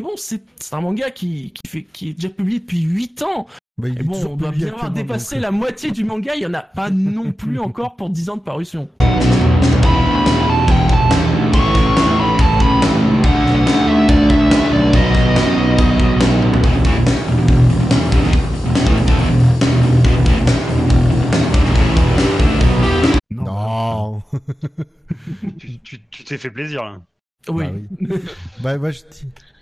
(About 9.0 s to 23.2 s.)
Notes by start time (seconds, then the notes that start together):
Already playing: B2 F#3 B3 F#5
9.00 B1
9.20 B1, snare
9.31 snare
9.41 B1, mid tom
9.62 B1, snare
9.73 floor tom
9.83 E1 E2 B2 E3 B5, kick, crash
10.06 D2
10.16 B5
10.26 E1, snare, crash
10.48 E1 A5
10.68 E1 G5, kick, crash
10.89 E1 A5, kick
11.10 E1, snare, crash
11.32 D2
11.53 A1 A2 E3 A3 C#6, kick, crash
11.75 A1, kick, snare
11.87 C#6
11.96 E2, snare, crash
12.18 A1 B5
12.39 A1 A5, kick, crash
12.60 A1 B5, kick
12.81 A1, snare, crash
13.02 C#2
13.23 D2 D3 A3 D4 F#5, kick, crash
13.45 B1, snare
13.56 F#5
13.66 D2, snare, crash
13.87 D2 E5
14.09 D2 D5, kick, crash
14.30 D2 E5, kick
14.50 D2, snare, crash
14.71 B1 D5
14.93 B1 B2 F#3 B3 D#5, kick, crash
15.15 B1, kick, snare
15.35 F#2, snare, crash
15.56 B1
15.79 B1, kick, crash
16.00 B1, kick
16.20 B1, snare, crash
16.42 B1, high tom
16.54 floor tom
16.64 E1 E2 B2, kick, open hi-hat
16.74 E1 E2 B2
16.85 A1 A2 E3, kick, open hi-hat
16.94 E1 E2 B2
17.05 muted picked electric bass stroke, muted overdriven electric guitar stroke, snare, open hi-hat
17.27 E1 E2 B2, open hi-hat
17.37 E1 E2 B2
17.48 E1 E2 B2, kick, open hi-hat
17.69 E1 E2 B2, open hi-hat
17.79 E1 E2 B2
17.89 E1 E2 B2, snare, open hi-hat
18.00 E1 E2 B2
18.12 G1 G2 D3, kick, open hi-hat
18.22 E1 E2 B2, snare
18.33 muted overdriven electric guitar stroke, muted picked electric bass stroke, kick, open hi-hat
18.43 muted picked electric bass stroke, muted overdriven electric guitar stroke
18.54 muted picked electric bass stroke, muted overdriven electric guitar stroke, open hi-hat
18.64 E1 E2 B2
18.75 E1 E2 B2, snare, open hi-hat
18.86 A1 A2 E3, kick
18.97 E1 E2 B2, open hi-hat
19.07 D2 D3 A3, kick
19.18 E1 E2 B2, open hi-hat
19.29 E1 E2 B2
19.40 open hi-hat
19.61 E1 E2 B2, snare, open hi-hat
19.72 E1 E2 B2
19.83 E1 E2 B2, open hi-hat
20.04 E1 E2 B2, kick, open hi-hat
20.15 E1 E2 B2
20.26 A1 A2 E3, kick, open hi-hat
20.37 E1 E2 B2
20.47 muted overdriven electric guitar stroke, muted picked electric bass stroke, snare, open hi-hat
20.58 snare
20.67 E1 E2 B2, open hi-hat
20.78 E1 E2 B2
20.88 E1 E2 B2, kick, open hi-hat
21.10 E1 E2 B2, open hi-hat
21.22 E1 E2 B2
21.32 E1 E2 B2, snare, open hi-hat
21.43 E1 E2 B2
21.52 G1 G2 D3, kick, open hi-hat
21.63 E1 E2 B2, snare
21.73 A1 A2 E3 A3, kick, open hi-hat
21.95 E1 E2 B2 E3, kick, open hi-hat
22.16 G1 G2 D3 G3, snare, open hi-hat
22.29 snare
22.38 D2 D3 A3 D4, kick, open hi-hat
22.59 B1 B2 F#3 B3, kick, open hi-hat
22.81 E1 E2 B2 E3 G4, open hi-hat
23.02 G1 G2 D3 E4, snare, open hi-hat
23.14 D2 D3 A3, kick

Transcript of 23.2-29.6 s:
euh, Non. Tu tu- tu t'es fait plaisir là. Oui. Bah oui. bah, moi, je dis.